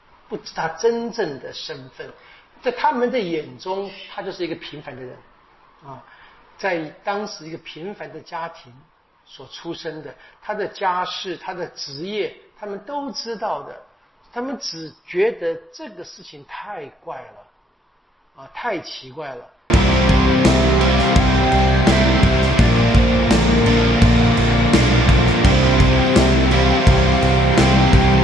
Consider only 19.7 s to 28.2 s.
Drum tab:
CC |x-x-x-x-x-x-x-x-|x-x-x-x-x-x-x-x-|x-x-x-x-x-x-x-x-|
SD |----o--o----o--o|----o-------o--o|----o-------o---|
BD |o-o-----o-----o-|o-o-----o-----o-|o-o-----o-----o-|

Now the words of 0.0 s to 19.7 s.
不知他真正的身份。在他们的眼中，他就是一个平凡的人，啊，在当时一个平凡的家庭所出生的，他的家世、他的职业，他们都知道的，他们只觉得这个事情太怪了，啊，太奇怪了。